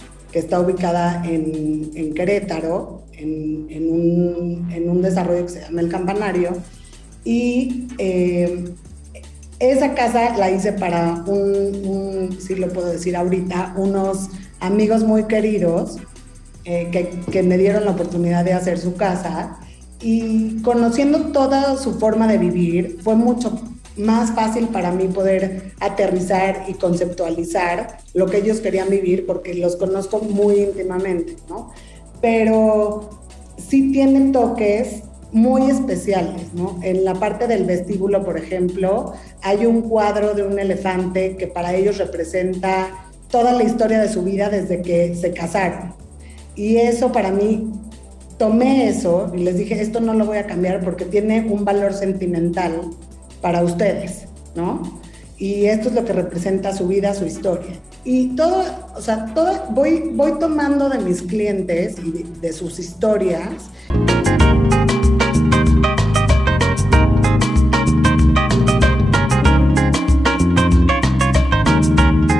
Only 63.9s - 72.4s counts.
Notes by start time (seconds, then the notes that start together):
63.94 A#1 D#4 G#4
64.08 C4 C#4 F4 A#4, cross-stick, shaker
64.25 G1 A#3 C4 D#4 G#4, shaker
64.37 G#1 C3 G#3 A#3 D#4 A#4, kick, high agogo, shaker
64.42 G4
64.71 C4 G#4, shaker
64.89 cross-stick, high agogo, shaker
65.03 kick, shaker
65.20 C#4 A#4, cross-stick, high agogo
65.34 D#2, shaker
65.52 D#4 C5, mid tom, high agogo, shaker
65.66 kick, shaker
65.83 G4 D#5, high agogo
65.98 G#1, cross-stick, shaker
66.15 G4 D#5, shaker
66.29 kick, cross-stick, high agogo, low woodblock, shaker
66.47 F1 D#4 C5
66.61 C#4 A#4, cross-stick, high agogo, shaker
66.78 G1, shaker
66.90 G#1 C3 G#3 A#3 D#4 A#4, kick, high agogo, shaker
66.95 D#4
67.24 C4 G#4, shaker
67.41 cross-stick, high agogo, shaker
67.56 kick, shaker
67.73 C#4 A#4, cross-stick, high agogo
67.87 D#2, shaker
68.05 D#4 C5, mid tom, high agogo, shaker
68.19 kick, shaker
68.36 G4 D#5, high agogo
68.49 A#1 C3 G#3 A#3 G4, cross-stick, shaker
68.68 G4 D#5, shaker
68.81 D#4 C5, kick, cross-stick, high agogo, low woodblock, shaker
69.00 G1
69.14 C#4 A#4, cross-stick, high agogo, shaker
69.30 C2 C4 G#4, shaker
69.43 C#2 F3 C4 C#4 A#4, kick, high agogo, shaker
69.48 D#4
69.76 C4 G#4, shaker
69.94 cross-stick, high agogo, shaker
70.08 kick, shaker
70.26 C#4 A#4, cross-stick, high agogo
70.40 F2, shaker
70.57 D#4 C5, mid tom, high agogo, shaker
70.72 kick, shaker
70.89 F4 C#5, high agogo
71.03 C2, cross-stick, shaker
71.20 F4 C#5, shaker
71.34 kick, cross-stick, high agogo, low woodblock, shaker
71.52 G#1 D#4 C5
71.64 D#2 C#3 F3 G#3 C#4 A#4, cross-stick, high agogo, shaker
71.69 D#4
71.83 shaker
71.98 C#4 A#4, kick, high agogo, shaker
72.29 C4 G#4, shaker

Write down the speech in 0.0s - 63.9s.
que está ubicada en, Querétaro, en, un, desarrollo que se llama El Campanario, y eh, esa casa la hice para un, si lo puedo decir ahorita, unos amigos muy queridos eh, que, me dieron la oportunidad de hacer su casa y conociendo toda su forma de vivir fue mucho más fácil para mí poder aterrizar y conceptualizar lo que ellos querían vivir porque los conozco muy íntimamente, ¿no? Pero sí tienen toques muy especiales, ¿no? En la parte del vestíbulo, por ejemplo, hay un cuadro de un elefante que para ellos representa toda la historia de su vida desde que se casaron. Y eso para mí, tomé eso y les dije, esto no lo voy a cambiar porque tiene un valor sentimental para ustedes, ¿no? Y esto es lo que representa su vida, su historia. Y todo, o sea, todo, voy, voy tomando de mis clientes y de sus historias